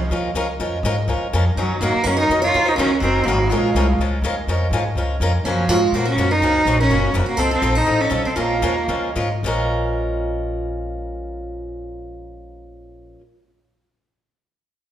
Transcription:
0.10 D#2 F3 G#3 C#4 F4 A#4
0.34 C#2 F3 G#3 C#4 F4 A#4
0.60 F2 F3 G#3 C#4 F4 A#4
0.83 G#2 F3 G#3 C#4 F4 A#4
1.08 C#2 F3 G#3 C#4 F4 A#4
1.21 muted upright bass stroke
1.33 F2 F3 G#3 C#4 F4 A#4
1.56 F#2 D#3 F#3 C#4 D#4 A#4
1.81 G#2 D#3 F#3 A#3 C#4 D#4 F#4 A#4
1.94 muted upright bass stroke
2.04 F#2 D#3 F#3 C#4 D#4 A#4
2.17 D#4 A#4
2.29 F2 D#3 F#3 C#4 D#4 A#4
2.42 F4 C#5
2.54 D#2 D#3 F#3 C#4 D#4 A#4
2.65 D#4 C5
2.76 C#2 D#3 F#3 C#4 D#4 A#4
3.00 F#1 D#3 F#3 C4 C#4 D#4 F#4 A#4
3.24 G#1 A#3 F#4
3.28 D#3 F#3 C#4 D#4 A#4
3.49 A#1 F3 G#3 C#4 F4 A#4
3.74 C2 F3 G#3 C#4 F4 A#4
3.99 C#2 F3 G#3 C#4 F4 A#4
4.22 D#2 F3 G#3 C#4 F4 A#4
4.47 F2 F3 G#3 C#4 F4 A#4
4.71 G#2 F3 G#3 C#4 F4 A#4
4.95 C#2 F3 G#3 C#4 F4 A#4
5.20 F2 F3 G#3 C#4 F4 A#4
5.44 F#2 C#3 F3 A#3 C#4 F#4
5.68 G#2 C#3 F3 G#3 A#3 C#4 F4 F#4
5.92 A#2 C#3 F3 A#3 C#4 F#4
5.96 F#4
6.05 C#4 A#4
6.16 F#2 C#3 F3 A#3 C#4 F#4
6.31 D#4 A#4
6.41 C#2 C#3 F3 A#3 C#4 F#4
6.65 A#1 C#3 F3 A#3 C#4 F#4
6.80 C#4 A#4
6.90 F#1 C#3 F3 A#3 C#4 F#4
7.13 F1 C#3 F3 A#3 C#4 F#4
7.26 A#3 F#4, muted upright bass stroke
7.37 C2 F3 C4 D#4 A4
7.51 C4 A4
7.62 A#1 F3 C4 D#4 A4
7.75 D#4 C5
7.86 A1 F3 C4 D#4 A4
8.00 C#4 A4
8.10 B1 F3 C4 D#4 A4
8.25 C4 A4, muted upright bass stroke
8.36 A#1 F3 G#3 A#3 C#4 F4 A#4
8.62 D#2 F3 G#3 C#4 F4 A#4
8.88 C#2 F3 G#3 C#4 F4 A#4
9.15 G#2 F3 G#3 C#4 F4 A#4
9.43 A#1 A#2 F3 G#3 C#4
9.47 F4 A#4

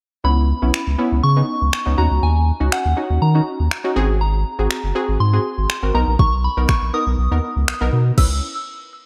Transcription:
0.24 C#2 B3 C#4 E4 B5
0.62 B1 B3 C#4 E4
0.74 finger snap
0.87 C#2
0.98 B3 C#4 E4
1.12 C#2
1.23 C#3 C#6
1.36 B3 C#4 D#4
1.62 C#2
1.73 finger snap
1.86 C#2 B3 C#4 D#4
1.98 D#2 C#4 D#4 F#4 A#5
2.11 C#2
2.23 D#2 G#5
2.60 C#2 C#4 D#4 F#4
2.72 F#5, finger snap
2.85 D#2
2.97 C#4 D#4 F#4
3.10 D#2
3.22 D#3 A#5
3.35 C#4 D#4 F#4
3.60 D#2
3.71 finger snap
3.84 C#4 D#4 F#4
3.96 G#1 C4 F#4 G#4
4.21 A#5
4.59 G#1 C4 F#4 G#4
4.71 finger snap
4.84 F#1
4.95 C4 F#4 G#4
5.09 G#1
5.20 G#2 C6
5.33 C4 F#4 G#4
5.58 G#1
5.70 finger snap
5.83 G#1 C4 F#4 A#4
5.94 B1 B3 D#4 A#4 A#5
6.07 A#1
6.19 B1 C#6, kick
6.44 B5
6.57 B1 B3 D#4 A#4
6.69 C#6, finger snap, kick
6.82 A#1
6.94 B3 D#4 A#4 D#6
7.07 B1
7.18 B1
7.31 D#2 B3 D#4 A#4
7.56 C#2
7.68 B1, finger snap
7.81 B1 B3 D#4 A#4
7.93 B2
8.18 C#2 C#4 E4 B4 E6, kick, crash

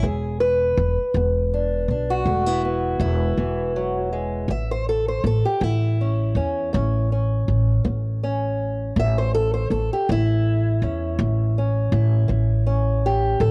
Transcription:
0.03 E1 E3 G#4
0.40 B4
0.77 E1
1.14 E1 B3
1.54 D4
1.88 B1 D4
2.10 F#4
2.26 E1 E3 A3
2.46 B3 E4
2.65 B3
3.00 E1 E4
3.37 E1 E3
3.76 F#3
4.12 G#3
4.48 A1 A2 E5
4.71 C5
4.89 A4
5.08 C5
5.24 A1 A4
5.45 G4
5.61 A1 E3 E4
6.01 C#4
6.35 E2 C#4
6.73 A1 A2 C#4
7.12 C#4
7.48 A1
7.84 A1 E3
8.23 C#4
8.96 A1 A2 E5
9.18 C5
9.35 A4
9.54 C5
9.70 A1 A4
9.93 G4
10.09 A1 E3 E4
10.82 E2 C#4
11.19 A1 A2
11.58 C#4
11.92 A1 E4
12.28 A1 E3
12.66 C#4
13.06 G4
13.40 A1 A2 A4

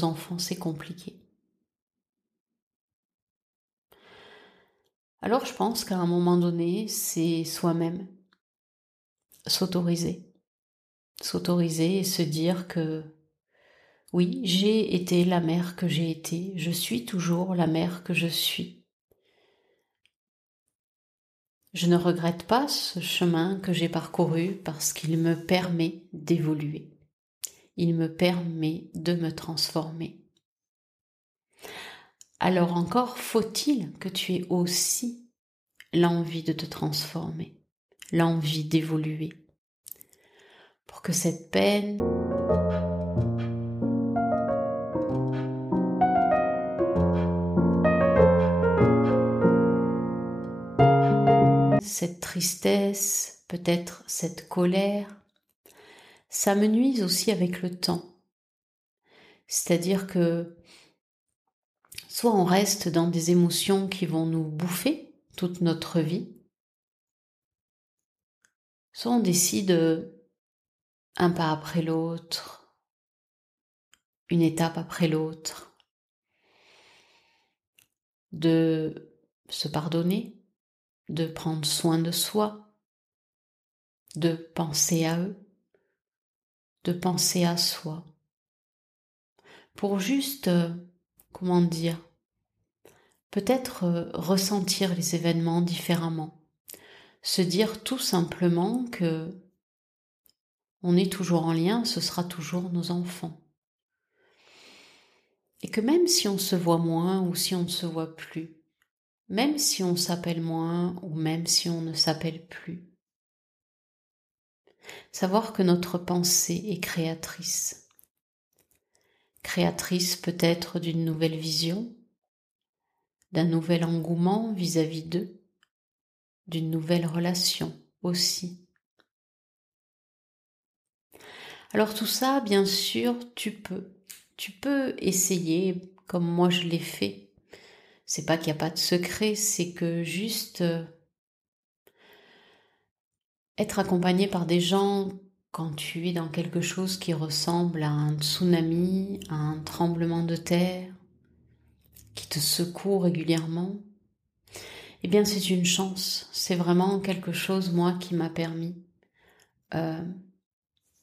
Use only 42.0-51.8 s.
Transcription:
Already playing: F2 F3 A#3 C4 F#4 A#4
42.31 C#5
42.49 F2 A4 D#5
43.16 A#2
43.82 A#3 C#4
44.16 F5
44.32 D#5
44.48 C#5
44.93 D#4 C5
45.09 C3
45.71 F#3 C4 D#4
46.01 F#5
46.15 F5
46.31 D#5
46.79 F4 C#5
46.95 F2
47.56 F3 A#3 C#4
47.84 D#5
48.01 C#5
48.16 F2 A4 C5
48.63 A#4
48.78 A#2 C#4 G#4
49.09 C5
49.41 F3 A#3 C#4 A#4
50.79 C#3 G#4 A#4 F5
51.10 G#3
51.27 G#4 A#4 F5
51.42 C#3
51.72 G#3 D#5

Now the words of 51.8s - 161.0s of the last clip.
cette tristesse, peut-être cette colère, ça me nuise aussi avec le temps. C'est-à-dire que Soit on reste dans des émotions qui vont nous bouffer toute notre vie, soit on décide un pas après l'autre, une étape après l'autre, de se pardonner, de prendre soin de soi, de penser à eux, de penser à soi, pour juste comment dire, peut-être euh, ressentir les événements différemment, se dire tout simplement que on est toujours en lien, ce sera toujours nos enfants. Et que même si on se voit moins ou si on ne se voit plus, même si on s'appelle moins ou même si on ne s'appelle plus, savoir que notre pensée est créatrice créatrice peut-être d'une nouvelle vision, d'un nouvel engouement vis-à-vis d'eux, d'une nouvelle relation aussi. Alors tout ça, bien sûr, tu peux. Tu peux essayer comme moi je l'ai fait. C'est pas qu'il n'y a pas de secret, c'est que juste euh, être accompagné par des gens quand tu es dans quelque chose qui ressemble à un tsunami, à un tremblement de terre, qui te secoue régulièrement, eh bien c'est une chance. C'est vraiment quelque chose, moi, qui m'a permis euh,